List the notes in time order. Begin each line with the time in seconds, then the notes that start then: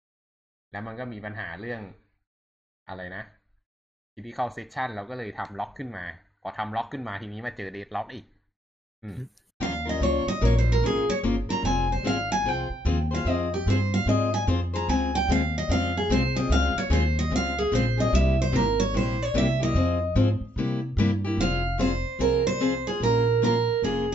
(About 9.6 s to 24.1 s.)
9.60 D#2 F3 A#3 C#4 F4 A#4 F5
9.85 C#4 F4 A#4 D#5
10.00 C#2 F3 A#3 C#4 F4 A#4 C#5
10.27 D#5, muted upright bass stroke
10.41 A#1 F3 A#3 C#4 F4 A#4 C#5
10.58 C5
10.72 A#4
10.82 G#1 F3 A#3 C#4 F4 G#4 A#4
11.08 C#5, muted upright bass stroke
11.23 G1 F3 A#3 C#4 F4 A#4
11.48 C#4 F4 A#4 A#5, muted upright bass stroke
11.63 F1 F3 C4 F4 G#4 C5 G#5
11.92 C5
12.03 G#1 F3 C4 F4 G#4 C5 F5
12.32 G#5
12.44 C2 F3 C4 F4 G#4 C5
12.48 G5
12.70 muted upright bass stroke
12.85 D#2 F3 C4 F4 G#4 C5
13.11 F4 G#4 C5 F5
13.25 F2 F3 C4 F4 G#4 C5
13.29 D#5
13.54 G4
13.66 G2 F3 C4 F4 G#4 C5
13.94 F5
14.06 G#2 F3 C4 F4 G#4 C5 D#5
14.34 G#5
14.47 F2 F3 C4 F4 G#4 C5
14.73 F4 G#4 C5 A#5
14.88 C#2 C#3 G#3 C4 F4 G#4 G#5
15.15 G5
15.28 D#2 C#3 G#3 C4 F4 G#4 F5
15.58 D#5
15.69 F2 C#3 G#3 C4 F4 G#4 F5
15.97 G#4
16.09 C2 C#3 G#3 C4 F4 G#4 C5
16.35 C4 F4 G#4 D#5
16.49 C#2 C#3 G#3 C4 F4 G#4 F5
16.76 C#5, muted upright bass stroke
16.90 D#2 C#3 G#3 C4 F4 G#4 C5
17.19 D#5
17.30 C#2 C#3 G#3 C4 F4 G#4
17.36 F5
17.59 G#4
17.72 A#1 C#3 G#3 C4 F4 G#4 C5
17.97 C4 F4 G#4 D#5
18.13 C2 C3 G3 A#3 E4 G4 E5
18.42 C5
18.52 G#1 C3 G3 A#3 E4 G4 A#4
18.80 C#5
18.94 A#1 C3 G3 A#3 E4 G4 C5
19.22 C#5
19.34 C2 C3 G3 A#3 E4 G4 E5
19.60 A#3 E4 G4 D#5
19.75 F2 F3 C4 F4 G#4 C5
20.15 G#2 F3 C4 F4 G#4 C5
20.41 muted upright bass stroke
20.56 C3 G3 A#3 E4 G4
20.97 G2 C3 G3 A#3 E4 G4
21.24 A#3 E4 G4
21.37 F1 F3 C4 F4 G#4 C5 F5
21.78 F3 C4 F4 G#4 C5
22.19 C2 F3 C4 F4 G#4 A#4 C5
22.47 C5
22.60 F3 C4 F4 G#4 C5
22.87 F4 G#4 C5
23.00 A#1 F3 A#3 C#4 F4 A#4
23.42 F3 A#3 C#4 F4 A#4
23.82 F1 F3 A#3 C#4 F4 G#4 A#4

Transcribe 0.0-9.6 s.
แล้วมันก็มีปัญหาเรื่องอะไรนะ critical section เราก็เลยทำล็อกขึ้นมา พอทำล็อกขึ้นมาทีนี้มาเจอ deadlock อีก อืม